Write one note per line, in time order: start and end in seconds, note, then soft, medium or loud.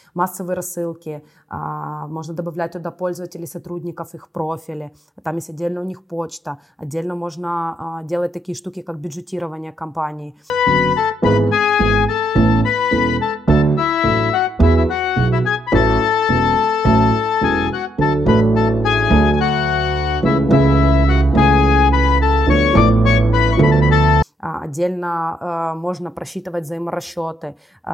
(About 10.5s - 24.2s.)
10.50 10.92 B4 medium
10.50 10.97 B5 medium
10.66 10.90 F#1 soft
10.66 10.90 F#2 soft
10.66 10.90 D3 soft
10.66 10.90 F#3 soft
10.66 10.90 B3 soft
10.66 10.90 F#4 soft
10.97 11.10 A4 soft
10.97 11.09 A5 medium
11.22 11.46 G#1 medium
11.22 11.47 G#1 medium
11.22 11.46 G#2 medium
11.22 11.46 E3 medium
11.22 11.46 G#3 medium
11.22 11.46 B3 medium
11.22 11.47 G#4 medium
11.22 11.37 B4 medium
11.22 11.37 B5 medium
11.52 12.04 G#4 medium
11.52 12.04 G#5 medium
11.79 12.03 G#1 soft
11.79 12.03 G#2 soft
11.79 12.03 E3 soft
11.79 12.03 G#3 soft
11.79 12.03 B3 soft
11.79 12.03 G#4 soft
12.09 12.61 A4 medium
12.09 12.60 A5 medium
12.35 12.59 A1 medium
12.35 12.59 A2 medium
12.35 12.59 E3 medium
12.35 12.59 B3 medium
12.35 12.59 C#4 soft
12.35 12.59 A4 medium
12.65 13.17 B4 medium
12.65 13.17 B5 medium
12.91 13.15 E1 soft
12.91 13.15 E2 soft
12.91 13.15 E3 soft
12.91 13.15 B3 soft
12.91 13.15 C#4 soft
12.91 13.15 A4 soft
13.21 13.34 A4 medium
13.21 13.34 A5 medium
13.47 13.71 D2 medium
13.47 13.71 D3 medium
13.47 13.71 F#3 medium
13.47 13.71 A3 medium
13.47 13.71 D4 medium
13.47 13.71 A4 medium
13.47 13.61 A4 medium
13.47 13.62 A5 medium
13.77 14.29 E4 medium
13.77 14.34 E5 medium
14.03 14.27 A1 soft
14.03 14.28 A1 medium
14.03 14.27 A2 soft
14.03 14.27 F#3 soft
14.03 14.27 A3 soft
14.03 14.27 D4 soft
14.03 14.27 A4 soft
14.33 14.46 F#4 medium
14.33 14.46 F#5 medium
14.59 14.83 E2 medium
14.59 14.84 E2 medium
14.59 14.83 E3 medium
14.59 14.83 F#3 medium
14.59 14.83 B3 soft
14.59 14.83 E4 medium
14.59 14.74 E4 medium
14.59 14.83 G#4 medium
14.59 14.76 E5 medium
14.77 14.83 E4 medium
14.77 14.83 E5 medium
14.90 15.28 F#4 medium
14.90 15.28 F#5 medium
15.16 15.40 B1 medium
15.16 15.40 B1 soft
15.16 15.40 B2 medium
15.16 15.39 F#3 soft
15.16 15.40 B3 soft
15.16 15.40 E4 soft
15.16 15.40 G#4 soft
15.32 15.38 E4 soft
15.32 15.38 E5 medium
15.45 15.55 G#4 medium
15.45 15.55 G#5 medium
15.67 15.73 B5 medium
15.72 15.96 A1 medium
15.72 15.96 A2 medium
15.72 15.96 F#3 medium
15.72 15.96 C#4 medium
15.72 15.96 E4 medium
15.72 15.96 A4 medium
15.72 17.67 A4 medium
15.72 17.67 A5 medium
16.29 16.52 E1 soft
16.29 16.52 E2 soft
16.29 16.52 F#3 soft
16.29 16.52 C#4 soft
16.29 16.52 E4 soft
16.29 16.52 A4 soft
16.84 17.08 A1 medium
16.84 17.09 A1 medium
16.84 17.09 A2 medium
16.84 17.08 F#3 medium
16.84 17.08 C#4 medium
16.84 17.09 E4 medium
16.84 17.09 A4 medium
17.41 17.65 E1 soft
17.41 17.65 E2 soft
17.41 17.65 F#3 soft
17.41 17.65 C#4 soft
17.41 17.65 E4 soft
17.41 17.69 G#4 medium
17.41 17.65 A4 soft
17.41 17.69 G#5 medium
17.73 17.85 F#4 medium
17.73 17.85 F#5 medium
17.98 18.22 D2 soft
17.98 18.22 D2 medium
17.98 18.22 D3 medium
17.98 18.22 F#3 soft
17.98 18.22 A3 soft
17.98 18.22 D4 soft
17.98 18.22 A4 soft
17.98 18.13 A4 medium
17.98 18.13 A5 medium
18.24 19.06 A1 medium
18.24 19.06 A2 medium
18.24 19.05 F#3 medium
18.24 19.06 A3 medium
18.24 19.07 D4 medium
18.24 18.40 B4 medium
18.24 18.40 B5 medium
18.28 19.07 A4 medium
18.56 18.68 A4 medium
18.56 18.68 A5 medium
18.85 19.29 G#4 medium
18.85 19.31 G#5 medium
19.09 20.17 D2 medium
19.09 20.17 D3 medium
19.09 20.16 F#3 medium
19.09 20.17 A3 medium
19.09 20.17 D4 medium
19.09 20.18 A4 medium
19.33 19.39 G#5 soft
19.40 20.19 F#4 medium
19.40 20.20 F#5 medium
20.23 20.46 C#2 medium
20.23 20.46 C#3 medium
20.23 20.46 E3 soft
20.23 20.46 A3 soft
20.23 20.46 C#4 soft
20.23 20.37 E4 medium
20.23 20.47 G#4 soft
20.23 20.37 E5 medium
20.49 21.30 C#2 medium
20.49 21.30 C#3 medium
20.49 21.29 E3 medium
20.49 21.30 A3 medium
20.49 21.31 C#4 medium
20.49 21.04 E4 medium
20.49 21.09 E5 medium
20.53 21.31 G#4 medium
21.08 21.21 F#4 medium
21.08 21.21 F#5 medium
21.33 22.41 C#2 medium
21.33 22.41 C#3 medium
21.33 22.40 E3 medium
21.33 22.41 A3 medium
21.33 22.41 C#4 medium
21.37 22.42 G#4 medium
21.37 21.88 G#4 medium
21.37 21.88 G#5 medium
21.92 22.18 B4 medium
21.92 22.18 B5 medium
22.22 22.46 A4 medium
22.22 22.49 A5 medium
22.46 22.70 D2 medium
22.46 22.70 D3 medium
22.46 22.70 F3 soft
22.46 22.70 B3 soft
22.46 22.70 D4 soft
22.46 22.70 A4 soft
22.46 22.74 C#5 medium
22.46 22.77 C#6 medium
22.73 23.55 A1 medium
22.73 23.55 A2 medium
22.73 23.54 F3 medium
22.73 23.54 B3 medium
22.73 23.55 D4 medium
22.73 23.56 A4 medium
22.73 22.89 D5 medium
22.73 22.89 D6 medium
23.05 23.17 C#5 medium
23.05 23.18 C#6 medium
23.33 23.51 B4 medium
23.33 23.53 B5 medium
23.52 23.61 C#6 medium
23.57 24.23 D2 medium
23.57 24.23 D3 medium
23.57 24.23 F3 medium
23.57 24.23 B3 medium
23.57 24.23 D4 medium
23.61 24.23 A4 medium
23.61 23.70 B5 medium
23.72 23.79 A5 medium
23.82 23.89 B5 medium
23.91 24.23 A4 medium
23.91 24.23 A5 medium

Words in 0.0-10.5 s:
Массовые рассылки, ссылки, а, можно добавлять туда пользователей, сотрудников, их профили, там есть отдельно у них почта, отдельно можно а, делать такие штуки, как бюджетирование компаний,